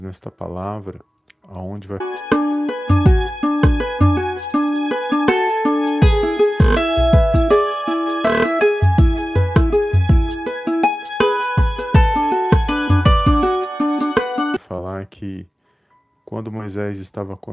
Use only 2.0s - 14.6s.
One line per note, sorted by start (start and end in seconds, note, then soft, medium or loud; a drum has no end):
2.00 2.14 F#4 medium
2.00 2.65 D5 medium
2.00 11.96 G#5 medium
2.00 11.96 G#6 medium
2.16 shaker medium
2.32 2.67 D4 medium
2.32 cross-stick medium
2.32 shaker medium
2.53 shaker soft
2.68 2.87 B4 medium
2.89 3.04 D4 medium
2.89 mid tom medium
2.89 shaker medium
3.06 3.25 F#4 medium
3.06 kick loud
3.06 shaker soft
3.27 shaker soft
3.43 3.78 D4 medium
3.63 kick medium
3.63 cross-stick medium
3.63 shaker medium
3.80 3.99 B4 medium
3.80 shaker soft
4.00 4.15 D4 medium
4.00 mid tom medium
4.00 shaker soft
4.17 4.36 F#4 medium
4.38 shaker medium
4.42 shaker soft
4.49 shaker soft
4.54 4.89 D4 medium
4.54 shaker medium
4.62 shaker soft
4.67 shaker soft
4.76 shaker soft
4.91 5.10 B4 medium
5.12 5.26 D4 medium
5.12 shaker medium
5.28 5.48 F#4 medium
5.28 6.01 A4 medium
5.28 cross-stick medium
5.28 shaker medium
5.50 shaker soft
5.65 6.00 D4 medium
5.87 shaker medium
6.02 6.78 G#4 medium
6.02 6.21 B4 medium
6.02 kick loud
6.02 shaker medium
6.23 6.37 E4 medium
6.23 shaker soft
6.39 6.59 G#4 medium
6.60 kick medium
6.60 cross-stick soft
6.60 shaker medium
6.62 cross-stick soft
6.64 cross-stick soft
6.66 cross-stick soft
6.68 cross-stick soft
6.70 cross-stick medium
6.72 cross-stick medium
6.74 7.12 E4 medium
6.74 7.46 E5 medium
6.74 cross-stick medium
6.74 shaker soft
6.97 mid tom medium
6.97 shaker soft
7.13 7.32 B4 medium
7.13 kick medium
7.34 7.49 E4 medium
7.34 kick soft
7.34 shaker medium
7.50 7.70 G#4 medium
7.50 8.27 D5 medium
7.50 shaker soft
7.72 shaker soft
7.87 8.23 E4 medium
8.09 shaker medium
8.24 8.43 B4 medium
8.24 8.61 E5 medium
8.24 cross-stick soft
8.24 shaker soft
8.27 cross-stick soft
8.30 cross-stick soft
8.32 cross-stick soft
8.35 cross-stick medium
8.37 cross-stick medium
8.40 cross-stick medium
8.42 8.60 E4 medium
8.42 cross-stick medium
8.42 shaker soft
8.61 8.81 G#4 medium
8.61 8.96 G#5 medium
8.82 mid tom medium
8.82 shaker medium
8.98 9.34 E4 medium
8.98 kick loud
8.98 shaker soft
9.20 shaker soft
9.35 9.54 B4 medium
9.35 mid tom medium
9.56 9.71 E4 medium
9.56 kick medium
9.56 cross-stick medium
9.56 shaker medium
9.72 9.92 G#4 medium
9.72 shaker soft
9.93 mid tom medium
9.93 shaker soft
10.09 10.45 E4 medium
10.09 kick medium
10.31 shaker medium
10.46 10.65 B4 medium
10.46 shaker soft
10.67 10.82 E4 medium
10.67 shaker soft
10.83 11.02 G#5 loud
11.05 shaker medium
11.20 11.39 G#4 medium
11.20 11.97 B4 medium
11.20 cross-stick medium
11.20 shaker medium
11.42 shaker soft
11.57 11.76 B5 medium
11.57 kick medium
11.78 11.93 B4 medium
11.78 shaker medium
11.94 12.71 A4 medium
11.94 12.13 B4 medium
11.94 14.56 F#5 medium
11.94 14.56 F#6 medium
11.94 kick loud
11.94 shaker medium
12.15 12.30 D4 medium
12.15 shaker soft
12.32 12.51 F#4 medium
12.52 kick medium
12.52 cross-stick medium
12.52 closed hi-hat medium
12.52 shaker medium
12.69 12.87 D4 medium
12.69 13.05 B4 medium
12.69 shaker medium
12.89 12.99 D4 medium
12.89 closed hi-hat soft
12.89 mid tom medium
12.89 shaker soft
13.05 13.24 B4 medium
13.05 14.50 D5 medium
13.05 kick medium
13.26 13.41 D4 medium
13.26 kick medium
13.26 closed hi-hat medium
13.26 shaker medium
13.43 13.62 F#4 medium
13.43 shaker soft
13.63 closed hi-hat soft
13.63 shaker soft
13.80 13.98 D4 medium
14.00 14.10 D4 medium
14.00 closed hi-hat medium
14.00 shaker medium
14.17 14.36 B4 medium
14.17 cross-stick medium
14.17 shaker medium
14.38 14.52 D4 medium
14.38 closed hi-hat soft
14.38 shaker soft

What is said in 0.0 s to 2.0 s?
nesta palavra, aonde vai